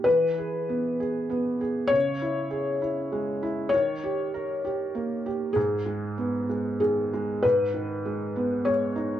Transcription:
<<
  \new Staff \with { instrumentName = "Felt piano" } { \time 3/4 \key gis \minor \tempo 4 = 98 b'2. | cis''2. | cis''2. | gis'2 gis'4 |
b'2 cis''4 | }
  \new Staff \with { instrumentName = "Felt piano" } { \time 3/4 \key gis \minor e8 gis'8 b8 gis'8 b8 gis'8 | cis8 e'8 gis'8 e'8 gis8 e'8 | dis8 g'8 ais'8 g'8 ais8 g'8 | gis,8 gis8 b8 gis8 dis8 gis8 |
gis,8 dis8 gis8 b8 gis8 dis'8 | }
>>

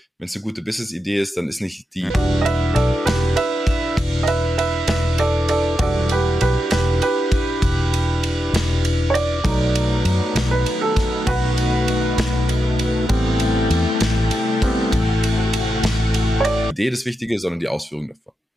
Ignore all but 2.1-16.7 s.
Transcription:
<<
  \new Staff \with { instrumentName = "Upright piano" } { \time 12/8 \key e \minor \tempo 4. = 66 r8 <b' dis'' e''>8 <a' d''>8 <g' b'>8 <b' e''>4 r8 <b' dis'' e''>8 <b' e''>8 <b' e''>8 <a' d''>8 <a' d''>8 | <a' d''>8 <g' b'>8 <g' b'>8 <g' b'>8 <g' b'>2. r8 <cis'' d''>8~ | <cis'' d''>4.~ <cis'' d''>16 b'8 a'8. <fis' b'>2 r4 | r1 r4. <cis'' d''>8 | }
  \new Staff \with { instrumentName = "Upright piano" } { \time 12/8 \key e \minor <g d' fis'>1. | <g d' fis'>1. | <fis a dis'>1. | <g b c'>2~ <g b c'>8 <g b c'>8 r2. | }
  \new Staff \with { instrumentName = "Tonewheel organ" } { \time 12/8 \key e \minor <d' e' b'>1. | <d' e' b'>1. | <a dis' fis' b'>1. | <a e' a' g''>1. | }
  \new Staff \with { instrumentName = "Analog synth pad" } { \clef bass \time 12/8 \key e \minor << { r1. | r1. | <a b>1. | g2. fis'2. | } \\ { r1. | r1. | dis1. | c1. | } >> }
  \new Staff \with { instrumentName = "Fingered electric bass" } { \clef bass \time 12/8 \key e \minor e,,4 b,,16 r16 e,,8 r4 e,,4. e,,4. | e,,4 b,,16 r16 e,,8 r4 e,,4. e,,4. | b,,4 fis,16 r16 b,,8 r4 b,,4. b,,4. | a,,4 e,16 r16 a,,8 r4 a,,4. a,,4. | }
  \new DrumStaff \with { instrumentName = "Drums" } \drummode { \time 12/8 <bd cymr>8 cymr8 cymr8 <cymr sn>8 cymr8 <bd cymr>8 <bd cymr>8 cymr8 cymr8 <cymr sn>8 cymr8 cymr8 | <bd cymr>8 cymr8 cymr8 <cymr sn>8 cymr8 <bd cymr>8 <bd cymr>8 cymr8 cymr8 <cymr sn>8 cymr8 cymr8 | <bd cymr>8 cymr8 cymr8 <cymr sn>8 cymr8 <bd cymr sn>8 <bd cymr>8 cymr8 cymr8 <cymr sn>8 cymr8 cymr8 | <bd cymr>8 cymr8 cymr8 <cymr sn>8 cymr8 <bd cymr>8 <bd cymr>8 cymr8 cymr8 <cymr sn>8 cymr8 cymr8 | }
>>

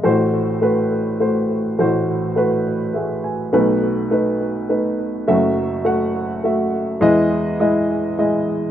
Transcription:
<<
  \new Staff \with { instrumentName = "Upright piano" } { \time 3/4 \key a \lydian \tempo 4 = 103 << { r2. | r2 e''8 gis''8 | r2. | r2. |
r2. | } \\ { <a fis' c''>8. r16 <a fis' b'>8. r16 <a fis' c''>8. r16 | <a fis' c''>8. r16 <a fis' b'>8. r16 <a fis' gis'>8. r16 | <a dis' b'>8. r16 <a dis' b'>8. r16 <a dis' b'>8. r16 | <a fis' e''>8. r16 <a fis' fis''>8. r16 <a fis' e''>8. r16 |
<gis e' dis''>8. r16 <gis e' dis''>8. r16 <gis e' dis''>8. r16 | } >> }
  \new Staff \with { instrumentName = "Upright piano" } { \clef bass \time 3/4 \key a \lydian <a,, a,>2. | <a,, a,>2. | <b,, b,>2. | <fis,, fis,>2. |
<e, e>2. | }
>>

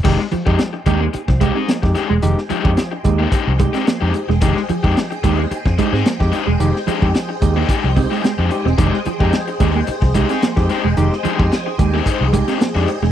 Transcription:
<<
  \new Staff \with { instrumentName = "String machine" } { \time 4/4 \key f \minor \tempo 4 = 110 <aes' c'' ees'' g''>1~ | <aes' c'' ees'' g''>1~ | <aes' c'' ees'' g''>1~ | <aes' c'' ees'' g''>1~ |
<aes' c'' ees'' g''>1~ | <aes' c'' ees'' g''>1 | }
  \new Staff \with { instrumentName = "Overdriven electric guitar" } { \time 4/4 \key f \minor <aes ees' g'>16 r8 <aes ees' g'>16 r8 <aes ees' g'>16 r8. <aes ees' g'>16 <aes ees' aes'>16 r8 <aes ees' g'>16 r16 | r8 <aes ees' g'>16 r4 <aes ees' g'>16 <aes ees' g'>16 r8 <aes ees' g'>16 r16 <aes ees' g'>16 r8 | <aes ees' g'>16 r8 <aes ees' g'>16 r8 <aes ees' g'>16 r8. <aes ees' g'>16 <aes ees' aes'>16 r8 <aes ees' g'>16 r16 | r8 <aes ees' g'>16 r4 <aes ees' g'>16 <aes ees' g'>16 r8 <aes ees' g'>16 r16 <aes ees' g'>16 r8 |
<aes ees' g'>16 r8 <aes ees' g'>16 r8 <aes ees' g'>16 r8. <aes ees' g'>16 <aes ees' aes'>16 r8 <aes ees' g'>16 r16 | r8 <aes ees' g'>16 r4 <aes ees' g'>16 <aes ees' g'>16 r8 <aes ees' g'>16 r16 <aes ees' g'>16 r8 | }
  \new Staff \with { instrumentName = "Tine electric piano" } { \time 4/4 \key f \minor <aes ees' g'>16 r16 f16 <aes ees' g'>16 f16 r16 <aes ees' g'>16 <ees' g'>16 <ees' g'>16 f16 <aes ees' g'>16 r16 f16 <aes ees' g'>16 <ees' g'>16 r16 | <aes ees' g'>16 r16 f16 <aes ees' g'>16 f16 r16 <aes ees' g'>16 <ees' g'>16 <ees' g'>16 f16 <aes ees' g'>16 r16 f16 <aes ees' g'>16 <ees' g'>16 r16 | <aes ees' g'>16 r16 f16 <aes ees' g'>16 f16 r16 <aes ees' g'>16 <ees' g'>16 <ees' g'>16 f16 <aes ees' g'>16 r16 f16 <aes ees' g'>16 <ees' g'>16 r16 | <aes ees' g'>16 r16 f16 <aes ees' g'>16 f16 r16 <aes ees' g'>16 <ees' g'>16 <ees' g'>16 f16 <aes ees' g'>16 r16 <ees' g'>16 f16 <aes ees' g'>16 r16 |
<aes ees' g'>16 r16 f16 <aes ees' g'>16 f16 r16 <aes ees' g'>16 <ees' g'>16 <ees' g'>16 f16 <aes ees' g'>16 r16 f16 <aes ees' g'>16 <ees' g'>16 r16 | <aes ees' g'>16 r16 f16 <aes ees' g'>16 f16 r16 <aes ees' g'>16 <ees' g'>16 <ees' g'>16 f16 <aes ees' g'>16 r16 f16 <aes ees' g'>16 <ees' g'>16 r16 | }
  \new Staff \with { instrumentName = "Clean electric guitar" } { \clef bass \time 4/4 \key f \minor ees16 r16 f16 r8. aes16 bes16 r8 aes16 c'16 bes16 r8 aes16 | ees16 r16 f16 r8. aes16 bes16 r8 aes16 c'16 bes16 r8 aes16 | ees16 r16 f16 r8. aes16 bes16 r8 aes16 c'16 bes16 r8 aes16 | ees16 r16 f16 r8. aes16 bes16 r8 c'16 aes16 aes16 r8 c'16 |
ees16 r16 f16 r8. aes16 bes16 r8 aes16 c'16 bes16 r8 aes16 | ees16 r16 f16 r8. aes16 bes16 r8 aes16 c'16 bes16 r8 aes16 | }
  \new Staff \with { instrumentName = "Fingered electric bass" } { \clef bass \time 4/4 \key f \minor f,,16 r8 f,16 r8 ees,8 r16 c,8 r8 f,16 r16 e,,16 | f,,16 r8 f,16 r8 ees,8 r16 c,8 r8 f,16 r16 e,,16 | f,,16 r8 f,16 r8 ees,8 r16 f,16 r16 aes,16 r16 f,16 r16 e,,16 | f,,16 r8 f,16 r8 ees,8 r16 c,8 r8 f,16 r16 e,,16 |
f,,16 r8 f,16 r8 ees,8 r16 c,8 r8 f,16 r16 e,,16 | f,,16 r8 f,16 r8 ees,8 r16 c,8 r8 f,16 r16 e,,16 | }
  \new DrumStaff \with { instrumentName = "Drums" } \drummode { \time 4/4 <cymc bd>16 sn16 hh16 bd16 <hh sn>8 <hh bd>8 hh16 <bd sn>16 <hh bd>8 <hh sn>16 <bd sn>16 <hh sn>8 | hh16 sn16 hh16 bd16 <hh sn>8 <hh bd>8 <hh bd>8 <hh bd>16 <hh sn>16 <hh sn>8 hh16 sn16 | <hh bd>16 sn16 hh16 bd16 <hh sn>16 hh16 <hh bd>8 hh16 <bd sn>16 <hh bd>16 sn16 <hh sn>16 <bd sn>16 <hh sn>8 | hh16 sn16 hh16 bd16 <hh sn>8 <hh bd>8 <hh bd>8 <hho bd>16 sn16 <hh sn>8 hh16 sn16 |
<hh bd>16 sn16 hh16 bd16 <hh sn>16 hh16 <hh bd>8 hh16 <bd sn>16 <hh bd>16 <hh sn>16 <hh sn>16 <bd sn>16 <hh sn>8 | hh16 sn16 hh16 bd16 <hh sn>8 <hh bd>8 <hh bd>8 <hh bd>16 <hh sn>16 <hh sn>8 hh16 sn16 | }
>>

